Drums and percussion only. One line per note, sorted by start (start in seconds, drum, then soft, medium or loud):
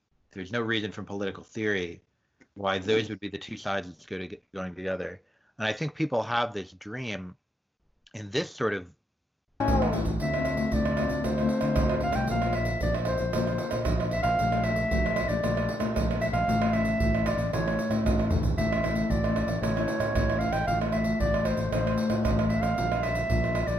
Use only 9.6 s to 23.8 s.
9.68 pandeiro loud
9.68 shaker medium
9.68 surdo loud
9.82 pandeiro soft
9.82 tamborim medium
9.82 shaker soft
9.93 pandeiro medium
9.93 shaker medium
10.05 pandeiro medium
10.05 shaker medium
10.05 surdo medium
10.20 pandeiro medium
10.20 shaker medium
10.20 surdo medium
10.34 pandeiro soft
10.34 tamborim medium
10.34 shaker soft
10.45 pandeiro medium
10.45 tamborim medium
10.45 shaker medium
10.45 surdo soft
10.57 pandeiro medium
10.57 shaker medium
10.72 pandeiro medium
10.72 shaker medium
10.72 surdo medium
10.85 pandeiro soft
10.85 tamborim medium
10.85 shaker soft
10.97 pandeiro medium
10.97 tamborim medium
11.09 pandeiro soft
11.09 shaker medium
11.09 surdo soft
11.24 pandeiro medium
11.24 tamborim medium
11.24 shaker medium
11.24 surdo medium
11.38 pandeiro soft
11.38 tamborim medium
11.38 shaker soft
11.49 pandeiro medium
11.61 pandeiro medium
11.61 tamborim medium
11.61 shaker medium
11.61 surdo soft
11.76 pandeiro medium
11.76 tamborim medium
11.76 shaker medium
11.76 surdo loud
11.89 pandeiro soft
11.89 tamborim medium
11.89 shaker soft
12.00 pandeiro medium
12.12 pandeiro medium
12.12 tamborim medium
12.12 shaker medium
12.12 surdo soft
12.27 pandeiro medium
12.27 shaker medium
12.27 surdo medium
12.42 pandeiro soft
12.42 tamborim medium
12.42 shaker soft
12.53 pandeiro medium
12.53 tamborim medium
12.53 surdo soft
12.65 pandeiro medium
12.65 shaker medium
12.81 pandeiro medium
12.81 shaker medium
12.81 surdo medium
12.94 pandeiro soft
12.94 tamborim medium
12.94 shaker soft
13.05 pandeiro medium
13.05 tamborim medium
13.18 pandeiro medium
13.18 shaker medium
13.18 surdo soft
13.33 pandeiro medium
13.33 tamborim medium
13.33 shaker medium
13.33 surdo medium
13.47 pandeiro soft
13.47 tamborim medium
13.47 shaker soft
13.58 pandeiro medium
13.71 pandeiro medium
13.71 tamborim medium
13.71 shaker medium
13.71 surdo soft
13.85 pandeiro medium
13.85 tamborim medium
13.85 shaker medium
13.85 surdo medium
14.00 pandeiro soft
14.00 tamborim medium
14.00 shaker soft
14.11 pandeiro medium
14.23 pandeiro medium
14.23 tamborim medium
14.23 shaker medium
14.23 surdo soft
14.39 pandeiro medium
14.39 shaker medium
14.39 surdo medium
14.52 pandeiro soft
14.52 tamborim medium
14.52 shaker soft
14.64 pandeiro medium
14.64 tamborim medium
14.64 surdo soft
14.76 pandeiro medium
14.76 shaker medium
14.91 pandeiro medium
14.91 shaker medium
14.91 surdo loud
15.06 pandeiro soft
15.06 tamborim medium
15.06 shaker soft
15.16 pandeiro medium
15.16 tamborim medium
15.29 pandeiro medium
15.29 shaker medium
15.29 surdo soft
15.44 pandeiro medium
15.44 tamborim medium
15.44 shaker medium
15.44 surdo medium
15.57 pandeiro soft
15.57 tamborim medium
15.57 shaker soft
15.69 pandeiro medium
15.80 pandeiro medium
15.80 tamborim medium
15.80 shaker medium
15.80 surdo soft
15.96 pandeiro medium
15.96 tamborim medium
15.96 shaker medium
15.96 surdo medium
16.11 pandeiro soft
16.11 tamborim medium
16.11 shaker soft
16.21 pandeiro medium
16.21 shaker medium
16.34 pandeiro medium
16.34 tamborim medium
16.34 shaker medium
16.34 surdo soft
16.49 pandeiro medium
16.49 shaker medium
16.49 surdo medium
16.62 pandeiro soft
16.62 tamborim medium
16.62 shaker soft
16.73 pandeiro medium
16.73 tamborim medium
16.73 surdo soft
16.85 pandeiro medium
16.85 shaker medium
17.00 pandeiro medium
17.00 shaker medium
17.00 surdo loud
17.15 pandeiro soft
17.15 tamborim medium
17.15 shaker soft
17.26 pandeiro medium
17.26 tamborim medium
17.26 shaker medium
17.38 pandeiro medium
17.38 shaker medium
17.38 surdo soft
17.53 pandeiro medium
17.53 tamborim medium
17.53 shaker medium
17.53 surdo medium
17.68 pandeiro soft
17.68 tamborim medium
17.68 shaker soft
17.79 pandeiro medium
17.79 shaker medium
17.91 pandeiro medium
17.91 tamborim medium
17.91 shaker medium
17.91 surdo soft
18.06 pandeiro medium
18.06 tamborim medium
18.06 shaker medium
18.06 surdo loud
18.19 pandeiro soft
18.19 tamborim medium
18.19 shaker soft
18.31 surdo medium
18.31 pandeiro medium
18.31 shaker medium
18.43 pandeiro medium
18.43 shaker medium
18.43 surdo medium
18.58 pandeiro medium
18.58 shaker medium
18.58 surdo medium
18.72 pandeiro soft
18.72 tamborim medium
18.72 shaker soft
18.84 pandeiro medium
18.84 tamborim medium
18.84 surdo soft
18.95 pandeiro medium
18.95 shaker medium
19.10 pandeiro medium
19.10 shaker medium
19.10 surdo medium
19.24 pandeiro soft
19.24 tamborim medium
19.24 shaker soft
19.36 pandeiro medium
19.36 tamborim medium
19.48 pandeiro medium
19.48 shaker medium
19.48 surdo soft
19.63 pandeiro medium
19.63 tamborim medium
19.63 shaker medium
19.63 surdo medium
19.77 pandeiro soft
19.77 tamborim medium
19.77 shaker soft
19.88 pandeiro medium
19.88 shaker medium
20.00 pandeiro medium
20.00 tamborim medium
20.00 shaker medium
20.00 surdo soft
20.15 pandeiro medium
20.15 tamborim medium
20.15 shaker medium
20.15 surdo loud
20.30 pandeiro soft
20.30 tamborim medium
20.30 shaker soft
20.41 pandeiro medium
20.53 pandeiro medium
20.53 tamborim medium
20.53 shaker medium
20.53 surdo soft
20.68 pandeiro medium
20.68 shaker medium
20.68 surdo medium
20.81 pandeiro soft
20.81 tamborim medium
20.81 shaker soft
20.92 pandeiro medium
20.92 tamborim medium
20.92 shaker medium
20.92 surdo soft
21.04 pandeiro medium
21.04 shaker medium
21.20 pandeiro medium
21.20 shaker medium
21.20 surdo medium
21.34 pandeiro soft
21.34 tamborim medium
21.34 shaker soft
21.45 pandeiro medium
21.45 tamborim medium
21.45 shaker medium
21.57 pandeiro medium
21.57 shaker medium
21.57 surdo soft
21.72 pandeiro medium
21.72 tamborim medium
21.72 shaker medium
21.72 surdo medium
21.87 pandeiro soft
21.87 tamborim medium
21.87 shaker soft
21.98 pandeiro medium
21.98 shaker medium
22.10 pandeiro medium
22.10 tamborim medium
22.10 shaker medium
22.10 surdo soft
22.25 pandeiro medium
22.25 tamborim medium
22.25 shaker medium
22.25 surdo loud
22.39 pandeiro soft
22.39 tamborim medium
22.39 shaker soft
22.50 pandeiro medium
22.63 pandeiro soft
22.63 tamborim medium
22.63 shaker medium
22.63 surdo soft
22.78 pandeiro medium
22.78 shaker medium
22.78 surdo medium
22.92 pandeiro soft
22.92 tamborim medium
22.92 shaker soft
23.03 pandeiro medium
23.03 tamborim medium
23.03 surdo soft
23.15 pandeiro medium
23.15 shaker medium
23.30 pandeiro medium
23.30 shaker medium
23.30 surdo medium
23.44 pandeiro soft
23.44 tamborim medium
23.44 shaker soft
23.55 pandeiro medium
23.55 tamborim medium
23.68 pandeiro medium
23.68 shaker medium
23.68 surdo soft